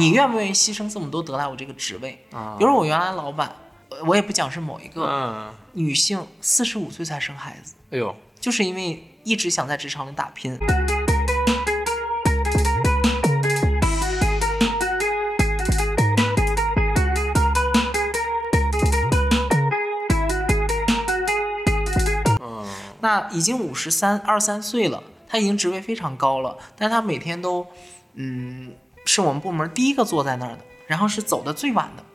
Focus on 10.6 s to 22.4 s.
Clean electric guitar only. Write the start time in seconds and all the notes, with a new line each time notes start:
10.68 F#4
10.88 G#4
11.08 A#4
11.28 B4
11.66 G#4
11.86 A#4
12.25 A#4
12.45 G#4
12.65 A#4
12.85 B4
13.23 A#4
13.44 G#4
13.82 E4
14.02 F#4
14.21 G#4
14.41 A#4
14.80 F#4
15.00 G#4
15.39 G#4
15.59 F#4
15.79 G#4
15.97 A#4
16.17 B4
16.37 G#4
16.57 A#4
16.77 G#4
16.95 F#4
17.16 G#4
17.35 A#4
17.55 B4
17.94 G#4
18.14 A#4
18.53 A#4
18.73 G#4
18.92 A#4
19.12 B4
19.50 A#4
19.71 G#4
20.10 E4
20.29 F#4
20.49 G#4
20.69 A#4
21.08 F#4
21.28 G#4
21.67 G#4
21.86 F#4
22.06 G#4
22.25 A#4